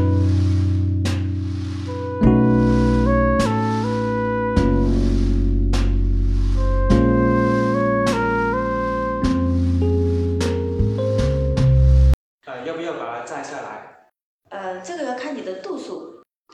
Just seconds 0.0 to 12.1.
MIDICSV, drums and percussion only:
0, 0, Header, 1, 2, 480
1, 0, Start_track
1, 0, Key_signature, -5, "minor"
1, 0, Tempo, 1167315
1, 916, Time_signature, 4, 2, 24, 8
1, 4991, End_track
2, 0, Start_track
2, 0, Title_t, "Drums"
2, 432, Note_on_c, 9, 25, 31
2, 432, Note_on_c, 9, 38, 40
2, 432, Note_on_c, 9, 44, 41
2, 473, Note_off_c, 9, 38, 0
2, 473, Note_off_c, 9, 44, 0
2, 917, Note_off_c, 9, 25, 0
2, 917, Note_on_c, 9, 25, 34
2, 1395, Note_off_c, 9, 25, 0
2, 1395, Note_on_c, 9, 25, 33
2, 1395, Note_on_c, 9, 38, 40
2, 1395, Note_on_c, 9, 44, 59
2, 1437, Note_off_c, 9, 38, 0
2, 1437, Note_off_c, 9, 44, 0
2, 1876, Note_off_c, 9, 25, 0
2, 1876, Note_on_c, 9, 25, 31
2, 1876, Note_on_c, 9, 38, 28
2, 1917, Note_off_c, 9, 38, 0
2, 2356, Note_off_c, 9, 25, 0
2, 2356, Note_on_c, 9, 25, 29
2, 2356, Note_on_c, 9, 38, 39
2, 2356, Note_on_c, 9, 44, 39
2, 2398, Note_off_c, 9, 38, 0
2, 2398, Note_off_c, 9, 44, 0
2, 2835, Note_off_c, 9, 25, 0
2, 2835, Note_on_c, 9, 25, 34
2, 2835, Note_on_c, 9, 38, 25
2, 2877, Note_off_c, 9, 38, 0
2, 3316, Note_off_c, 9, 25, 0
2, 3316, Note_on_c, 9, 25, 29
2, 3316, Note_on_c, 9, 38, 45
2, 3316, Note_on_c, 9, 44, 56
2, 3357, Note_off_c, 9, 38, 0
2, 3357, Note_off_c, 9, 44, 0
2, 3800, Note_off_c, 9, 25, 0
2, 3800, Note_on_c, 9, 25, 30
2, 3800, Note_on_c, 9, 38, 30
2, 3841, Note_off_c, 9, 38, 0
2, 4278, Note_off_c, 9, 25, 0
2, 4278, Note_on_c, 9, 25, 30
2, 4278, Note_on_c, 9, 38, 39
2, 4278, Note_on_c, 9, 44, 52
2, 4319, Note_off_c, 9, 38, 0
2, 4319, Note_off_c, 9, 44, 0
2, 4597, Note_on_c, 9, 38, 28
2, 4638, Note_off_c, 9, 38, 0
2, 4757, Note_off_c, 9, 25, 0
2, 4757, Note_on_c, 9, 25, 40
2, 4757, Note_on_c, 9, 38, 28
2, 4798, Note_off_c, 9, 38, 0
2, 4991, Note_off_c, 9, 25, 0
2, 4991, End_track
0, 0, End_of_file